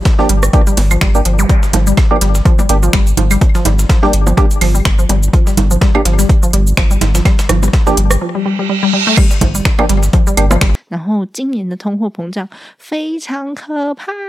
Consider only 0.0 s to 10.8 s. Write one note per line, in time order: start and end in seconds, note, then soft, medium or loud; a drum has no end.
0.05 kick loud
0.05 snare loud
0.05 closed hi-hat medium
0.19 0.23 F3 medium
0.19 0.28 A#3 medium
0.19 0.28 D4 medium
0.19 0.28 G4 loud
0.19 snare soft
0.29 0.49 G1 medium
0.29 0.32 G3 medium
0.29 closed hi-hat medium
0.43 cross-stick medium
0.43 shaker soft
0.53 0.59 F3 medium
0.53 0.61 A#3 medium
0.53 0.61 D4 medium
0.53 0.61 G4 medium
0.53 kick loud
0.53 closed hi-hat medium
0.67 0.69 G3 medium
0.67 closed hi-hat soft
0.67 shaker soft
0.77 0.97 G1 loud
0.77 snare soft
0.77 closed hi-hat loud
0.77 open hi-hat medium
0.77 low bongo soft
0.91 0.95 F3 medium
0.91 claves medium
0.91 shaker medium
1.01 1.21 G1 medium
1.01 1.04 G3 medium
1.01 finger snap loud
1.01 kick loud
1.01 snare loud
1.01 closed hi-hat medium
1.15 1.21 A#3 medium
1.15 1.21 D4 medium
1.15 1.21 G4 loud
1.15 shaker soft
1.25 1.45 G1 medium
1.25 1.31 F3 medium
1.25 closed hi-hat medium
1.39 1.41 G3 medium
1.39 zap medium
1.39 shaker medium
1.49 1.52 G3 medium
1.49 kick loud
1.49 closed hi-hat medium
1.63 snare soft
1.63 shaker soft
1.73 1.93 G1 loud
1.73 1.79 F3 medium
1.73 snare soft
1.73 closed hi-hat medium
1.73 low bongo soft
1.73 low conga medium
1.87 1.89 G3 medium
1.87 shaker soft
1.97 kick loud
1.97 snare loud
1.97 closed hi-hat medium
1.97 claves medium
2.11 2.15 F3 medium
2.11 2.17 A#3 medium
2.11 2.17 D4 medium
2.11 2.17 G4 loud
2.21 2.41 G1 medium
2.21 2.24 G3 medium
2.21 snare soft
2.21 closed hi-hat medium
2.35 snare soft
2.35 shaker soft
2.45 2.51 F3 medium
2.45 kick loud
2.45 closed hi-hat medium
2.59 2.61 G3 medium
2.59 low bongo soft
2.59 shaker soft
2.69 2.89 G1 loud
2.69 2.77 A#3 medium
2.69 2.77 D4 medium
2.69 2.77 G4 medium
2.69 closed hi-hat medium
2.83 2.87 F3 medium
2.83 shaker soft
2.93 3.13 G1 medium
2.93 2.96 G3 medium
2.93 finger snap loud
2.93 kick loud
2.93 snare loud
2.93 closed hi-hat medium
3.07 closed hi-hat soft
3.07 shaker soft
3.17 3.37 G1 medium
3.17 3.23 F3 medium
3.17 closed hi-hat medium
3.17 low conga medium
3.31 3.33 G3 medium
3.31 closed hi-hat soft
3.31 claves medium
3.31 shaker soft
3.41 kick loud
3.41 closed hi-hat medium
3.41 low bongo soft
3.55 3.59 F3 medium
3.55 snare soft
3.55 shaker soft
3.65 3.85 G1 loud
3.65 3.68 G3 medium
3.65 snare soft
3.65 closed hi-hat medium
3.65 low conga medium
3.79 snare soft
3.79 shaker soft
3.89 3.95 F3 medium
3.89 kick loud
3.89 snare loud
3.89 closed hi-hat medium
4.03 4.05 G3 medium
4.03 4.12 A#3 loud
4.03 4.12 D4 medium
4.03 4.12 G4 loud
4.03 snare soft
4.13 4.33 G1 medium
4.13 closed hi-hat medium
4.27 4.31 F3 medium
4.27 low bongo soft
4.27 shaker soft
4.37 4.40 G3 medium
4.37 4.45 A#3 medium
4.37 4.45 D4 medium
4.37 4.45 G4 loud
4.37 kick loud
4.37 closed hi-hat medium
4.51 closed hi-hat soft
4.51 shaker soft
4.61 4.81 G1 loud
4.61 4.67 F3 medium
4.61 snare soft
4.61 closed hi-hat medium
4.61 open hi-hat medium
4.61 claves medium
4.75 4.77 G3 medium
4.75 shaker medium
4.85 5.05 G1 medium
4.85 finger snap loud
4.85 kick loud
4.85 snare loud
4.85 closed hi-hat medium
4.99 5.03 F3 medium
4.99 shaker soft
5.09 5.29 G1 medium
5.09 5.12 G3 medium
5.09 closed hi-hat medium
5.09 low bongo soft
5.23 shaker medium
5.33 5.39 F3 medium
5.33 kick loud
5.33 closed hi-hat medium
5.47 5.49 G3 medium
5.47 snare soft
5.47 shaker soft
5.57 5.77 G1 loud
5.57 snare soft
5.57 closed hi-hat medium
5.57 low conga medium
5.71 5.75 F3 medium
5.71 shaker medium
5.81 5.84 G3 medium
5.81 kick loud
5.81 snare loud
5.81 closed hi-hat medium
5.95 6.01 A#3 loud
5.95 6.01 D4 medium
5.95 6.01 G4 loud
5.95 low bongo soft
5.95 claves medium
6.05 6.25 G1 medium
6.05 6.11 F3 medium
6.05 snare soft
6.05 closed hi-hat medium
6.19 6.21 G3 medium
6.19 snare soft
6.19 shaker medium
6.29 kick loud
6.29 closed hi-hat medium
6.43 6.47 F3 medium
6.43 shaker soft
6.53 6.73 G1 loud
6.53 6.56 G3 medium
6.53 closed hi-hat medium
6.67 shaker medium
6.77 6.97 G1 medium
6.77 6.83 F3 medium
6.77 finger snap loud
6.77 kick loud
6.77 snare loud
6.77 closed hi-hat medium
6.77 low bongo soft
6.91 6.93 G3 medium
6.91 closed hi-hat soft
6.91 shaker soft
7.01 7.21 G1 medium
7.01 snare loud
7.01 closed hi-hat medium
7.01 low conga medium
7.15 7.19 F3 medium
7.15 snare loud
7.15 closed hi-hat medium
7.15 shaker medium
7.25 7.28 G3 medium
7.25 kick loud
7.25 snare loud
7.25 closed hi-hat medium
7.25 claves medium
7.39 snare loud
7.39 closed hi-hat medium
7.39 shaker soft
7.49 7.69 G1 loud
7.49 7.55 F3 medium
7.49 cross-stick medium
7.49 snare soft
7.49 closed hi-hat medium
7.49 low conga medium
7.63 7.65 G3 medium
7.63 snare soft
7.63 low bongo soft
7.63 shaker medium
7.73 kick loud
7.73 snare loud
7.73 closed hi-hat medium
7.87 7.91 F3 medium
7.87 7.96 A#3 medium
7.87 7.96 D4 medium
7.87 7.96 G4 loud
7.87 snare soft
7.87 shaker soft
7.97 8.17 G1 medium
7.97 8.00 G3 medium
7.97 closed hi-hat medium
8.11 cross-stick medium
8.11 shaker medium
8.21 8.27 F3 medium
8.21 reverse cymbal medium
8.35 8.37 G3 medium
8.46 8.49 G3 medium
8.59 8.62 G3 medium
8.69 8.73 G3 medium
8.83 8.85 G3 loud
8.93 8.96 G3 medium
9.07 9.10 A3 loud
9.17 9.20 G3 medium
9.17 kick loud
9.17 closed hi-hat medium
9.17 crash loud
9.17 claves medium
9.31 snare soft
9.31 shaker soft
9.41 9.61 G1 medium
9.41 9.47 F3 medium
9.41 kick medium
9.41 snare soft
9.41 closed hi-hat medium
9.41 low conga medium
9.55 9.57 G3 medium
9.55 shaker medium
9.65 finger snap loud
9.65 kick loud
9.65 snare loud
9.65 closed hi-hat medium
9.79 9.83 F3 medium
9.79 9.85 A#3 loud
9.79 9.85 D4 medium
9.79 9.85 G4 loud
9.79 low bongo medium
9.79 claves medium
9.89 10.09 G1 medium
9.89 9.92 G3 medium
9.89 snare medium
9.89 closed hi-hat medium
10.03 snare soft
10.03 shaker medium
10.13 10.19 F3 medium
10.13 kick loud
10.13 closed hi-hat medium
10.27 10.29 G3 medium
10.27 shaker soft
10.37 10.57 G1 loud
10.37 10.45 A#3 medium
10.37 10.45 D4 medium
10.37 10.45 G4 medium
10.37 closed hi-hat medium
10.37 claves medium
10.51 10.55 F3 medium
10.51 low bongo medium
10.51 shaker medium
10.61 10.75 G1 medium
10.61 10.64 G3 medium
10.61 finger snap loud
10.61 kick loud
10.61 snare loud
10.61 closed hi-hat medium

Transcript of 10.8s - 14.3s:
然后今年的通货膨胀非常可怕，